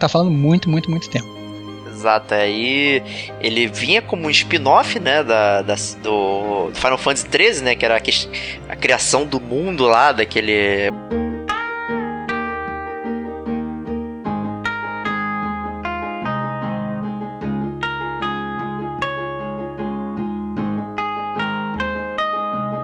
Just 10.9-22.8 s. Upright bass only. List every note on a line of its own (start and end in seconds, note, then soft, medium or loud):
10.90 11.06 C2 medium
11.11 12.25 D#2 medium
12.29 12.65 D#2 medium
12.68 13.82 D#2 medium
13.87 14.28 D#2 medium
14.27 15.21 G#1 medium
15.43 15.98 D#2 medium
16.22 17.36 C2 medium
17.41 18.55 C#2 medium
18.59 18.95 C#2 medium
18.98 20.13 C#2 medium
20.17 20.53 D#2 medium
20.56 21.51 G#1 medium
21.74 22.29 D#2 medium
22.53 22.83 C2 medium